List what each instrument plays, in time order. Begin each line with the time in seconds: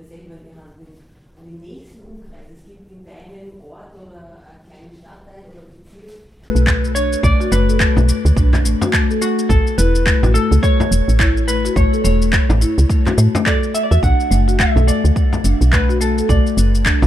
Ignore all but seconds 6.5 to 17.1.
Already playing: electric slide guitar B4, impact
6.55 fm bass B1, shaker
6.67 kick, clap, shaker
6.84 shaker
6.95 marimba D4, electric slide guitar C#5, shaker
7.13 shaker
7.23 fm bass B1, marimba A3, electric slide guitar D5, kick, shaker
7.40 marimba F#4, shaker
7.52 fm bass F#1, marimba A3, electric slide guitar B4, shaker
7.69 marimba A4, shaker
7.80 marimba A3, kick, clap, shaker
7.96 fm bass B1, frame drum, shaker
8.09 shaker
8.25 fm bass D2, shaker
8.37 fm bass B1, marimba D4, kick, shaker
8.53 clap, frame drum, shaker
8.65 fm bass A1, marimba A3, shaker
8.81 marimba F#4, frame drum, shaker
8.93 marimba A3, kick, clap, shaker
9.10 marimba A4, shaker
9.22 marimba A3, electric slide guitar F#4, shaker
9.39 shaker
9.49 fm bass A1, electric slide guitar A4, kick, shaker
9.67 shaker
9.78 fm bass E1, marimba E4, electric slide guitar B4, shaker
9.95 shaker
10.06 marimba A3, kick, clap, shaker
10.23 fm bass A1, marimba F#4, frame drum, shaker
10.34 marimba A3, electric slide guitar A4, shaker
10.51 fm bass C#2, marimba A4, shaker
10.63 marimba A3, electric slide guitar C#5, kick, shaker
10.80 frame drum, shaker
10.91 fm bass E1, shaker
11.08 fm bass A1, shaker
11.20 marimba E4, kick, clap, shaker
11.37 shaker
11.48 marimba A3, electric slide guitar B4, shaker
11.65 marimba F#4, shaker
11.76 fm bass A1, marimba A3, electric slide guitar C#5, kick, shaker
11.93 marimba A4, shaker
12.04 fm bass E1, marimba A3, electric slide guitar C#5, shaker
12.22 shaker
12.33 kick, clap, shaker
12.49 fm bass A1, frame drum, shaker
12.61 marimba E4, shaker
12.78 fm bass C#2, shaker
12.90 marimba A3, kick, shaker
13.06 marimba F#4, clap, frame drum, shaker
13.18 fm bass A2, marimba A3, shaker
13.35 marimba A3, frame drum, shaker
13.46 marimba A4, electric slide guitar D5, kick, clap, shaker
13.63 shaker
13.75 electric slide guitar E5, shaker
13.83 electric slide guitar D5
13.91 fm bass E2, marimba F#4, electric slide guitar E5, shaker
14.03 fm bass B1, marimba D4, electric slide guitar F#5, kick, shaker
14.20 shaker
14.31 fm bass F#1, marimba A3, shaker
14.48 marimba F#4, shaker
14.59 marimba A3, electric slide guitar E5, kick, clap, shaker
14.76 fm bass B1, marimba A4, frame drum, shaker
14.87 marimba A3, electric slide guitar D5, shaker
15.04 fm bass D2, shaker
15.16 kick, shaker
15.33 frame drum, shaker
15.44 fm bass F#1, marimba D4, shaker
15.61 fm bass B1, shaker
15.72 marimba A3, electric slide guitar B4, kick, clap, shaker
15.89 marimba F#4, shaker
16.01 marimba A3, electric slide guitar A4, shaker
16.18 marimba A4, shaker
16.29 fm bass B1, marimba A3, electric slide guitar D5, kick, shaker
16.47 shaker
16.57 fm bass F#1, shaker
16.75 shaker
16.86 marimba D4, kick, clap, shaker
17.02 fm bass B1, frame drum, shaker